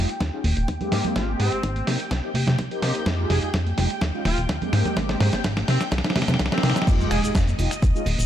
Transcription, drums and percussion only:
0.09 closed hi-hat, maracas
0.20 kick, snare, closed hi-hat
0.33 maracas
0.44 open hi-hat, high conga
0.57 closed hi-hat, maracas
0.68 kick, closed hi-hat
0.81 closed hi-hat, low conga, maracas
0.92 snare, open hi-hat
1.05 closed hi-hat, low conga, maracas
1.16 kick, snare, closed hi-hat, high conga, maracas
1.29 maracas
1.40 open hi-hat
1.52 closed hi-hat, maracas
1.63 kick, closed hi-hat
1.76 closed hi-hat, high conga, maracas
1.87 snare, open hi-hat
1.99 closed hi-hat, maracas
2.11 kick, snare, closed hi-hat
2.34 open hi-hat, high conga
2.47 snare, closed hi-hat, low conga, maracas
2.59 kick, closed hi-hat
2.71 closed hi-hat, maracas
2.82 snare, open hi-hat
2.95 closed hi-hat, maracas
3.06 kick, snare, closed hi-hat, high conga, maracas
3.19 maracas
3.30 snare, open hi-hat
3.42 closed hi-hat, maracas
3.54 kick, snare, closed hi-hat
3.66 closed hi-hat, high conga, maracas
3.78 snare, open hi-hat
3.90 closed hi-hat, maracas
4.01 kick, snare, closed hi-hat, maracas
4.15 maracas
4.25 snare, open hi-hat, high conga
4.38 closed hi-hat, maracas
4.49 kick, snare, closed hi-hat, maracas
4.62 closed hi-hat, low conga, maracas
4.73 snare, open hi-hat
4.85 closed hi-hat, low conga, maracas
4.96 kick, snare, closed hi-hat, high conga, maracas
5.09 snare, closed hi-hat, maracas
5.20 snare, open hi-hat
5.32 snare, closed hi-hat, maracas
5.44 kick, snare, closed hi-hat, maracas
5.57 snare, closed hi-hat, high conga, maracas
5.68 snare, open hi-hat
5.81 snare, closed hi-hat, maracas
5.91 kick, snare, closed hi-hat, maracas
5.98 snare
6.04 snare, closed hi-hat, maracas
6.10 snare
6.16 snare, open hi-hat, high conga
6.22 snare
6.28 snare, closed hi-hat, low conga, maracas
6.34 snare
6.39 kick, snare, closed hi-hat, maracas
6.46 snare
6.52 snare, closed hi-hat, maracas
6.58 snare
6.63 snare, open hi-hat
6.70 snare
6.76 snare, maracas
6.82 snare
6.87 kick, closed hi-hat, crash, high conga, cabasa, maracas
7.00 cabasa
7.11 finger snap, open hi-hat, maracas
7.24 closed hi-hat, cabasa, maracas
7.35 kick, snare, closed hi-hat, cabasa, maracas
7.47 closed hi-hat, high conga, cabasa
7.59 open hi-hat, maracas
7.71 finger snap, closed hi-hat, cabasa, maracas
7.82 kick, closed hi-hat, cabasa, maracas
7.96 cabasa
8.06 open hi-hat, high conga, maracas
8.19 closed hi-hat, cabasa, maracas

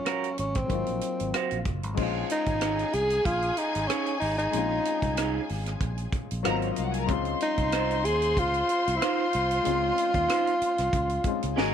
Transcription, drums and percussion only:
0.06 cross-stick, closed hi-hat
0.24 closed hi-hat
0.38 closed hi-hat
0.55 kick, cross-stick, closed hi-hat
0.70 kick, closed hi-hat
0.86 closed hi-hat
1.01 closed hi-hat
1.20 closed hi-hat
1.34 cross-stick, closed hi-hat
1.51 closed hi-hat
1.65 kick, closed hi-hat
1.83 closed hi-hat
1.97 kick, crash
2.30 closed hi-hat
2.46 kick, closed hi-hat
2.61 cross-stick, closed hi-hat
2.79 closed hi-hat
2.93 closed hi-hat
3.10 closed hi-hat
3.25 kick, closed hi-hat
3.42 closed hi-hat
3.57 closed hi-hat
3.75 closed hi-hat
3.90 cross-stick, closed hi-hat
4.06 closed hi-hat
4.21 open hi-hat
4.39 closed hi-hat
4.53 closed hi-hat
4.85 closed hi-hat
5.02 kick, closed hi-hat
5.17 cross-stick, closed hi-hat
5.49 open hi-hat
5.66 cross-stick, closed hi-hat
5.80 kick, closed hi-hat
5.98 closed hi-hat
6.12 kick, closed hi-hat
6.31 closed hi-hat
6.45 cross-stick, closed hi-hat
6.62 closed hi-hat
6.76 closed hi-hat
6.94 closed hi-hat
7.08 kick, closed hi-hat
7.25 closed hi-hat
7.40 closed hi-hat
7.58 kick, closed hi-hat
7.72 cross-stick, closed hi-hat
7.91 closed hi-hat
8.05 closed hi-hat
8.22 closed hi-hat
8.37 kick, closed hi-hat
8.54 closed hi-hat
8.69 closed hi-hat
8.87 closed hi-hat
9.02 cross-stick, closed hi-hat
9.33 closed hi-hat
9.51 closed hi-hat
9.65 closed hi-hat
9.98 closed hi-hat
10.14 kick, closed hi-hat
10.29 cross-stick, closed hi-hat
10.47 closed hi-hat
10.62 closed hi-hat
10.78 cross-stick, closed hi-hat
10.93 kick, closed hi-hat
11.09 closed hi-hat
11.24 kick, closed hi-hat
11.42 closed hi-hat
11.58 snare

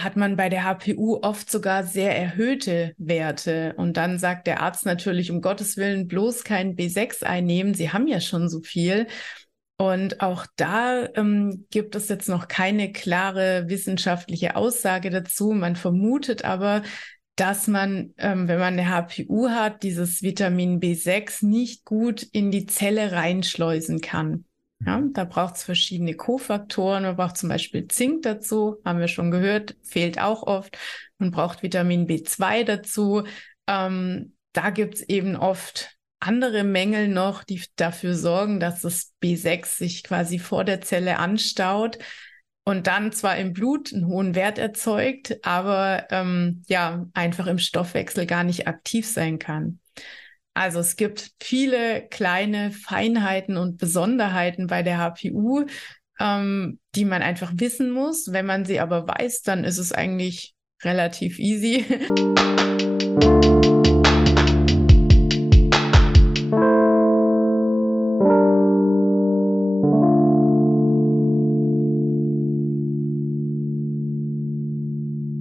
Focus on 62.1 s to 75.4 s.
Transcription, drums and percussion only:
62.17 closed hi-hat
62.38 clap, closed hi-hat
62.58 clap, closed hi-hat
62.79 closed hi-hat
63.00 closed hi-hat
63.21 closed hi-hat
63.43 closed hi-hat
63.63 closed hi-hat
63.85 closed hi-hat
64.05 clap, closed hi-hat
64.26 closed hi-hat
64.37 clap
64.47 closed hi-hat
64.68 closed hi-hat
64.89 kick, closed hi-hat
65.10 kick, closed hi-hat
65.31 closed hi-hat
65.52 kick, closed hi-hat
65.73 clap, closed hi-hat
65.94 kick, clap, closed hi-hat
66.15 kick, closed hi-hat
66.36 closed hi-hat

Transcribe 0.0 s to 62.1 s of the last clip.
hat man bei der HPU oft sogar sehr erhöhte Werte. Und dann sagt der Arzt natürlich, um Gottes Willen bloß kein B6 einnehmen. Sie haben ja schon so viel. Und auch da ähm, gibt es jetzt noch keine klare wissenschaftliche Aussage dazu. Man vermutet aber, dass man, ähm, wenn man eine HPU hat, dieses Vitamin B6 nicht gut in die Zelle reinschleusen kann. Ja, da braucht es verschiedene Kofaktoren. Man braucht zum Beispiel Zink dazu, haben wir schon gehört, fehlt auch oft. Man braucht Vitamin B2 dazu. Ähm, da gibt's eben oft andere Mängel noch, die dafür sorgen, dass das B6 sich quasi vor der Zelle anstaut und dann zwar im Blut einen hohen Wert erzeugt, aber ähm, ja einfach im Stoffwechsel gar nicht aktiv sein kann. Also es gibt viele kleine Feinheiten und Besonderheiten bei der HPU, ähm, die man einfach wissen muss. Wenn man sie aber weiß, dann ist es eigentlich relativ easy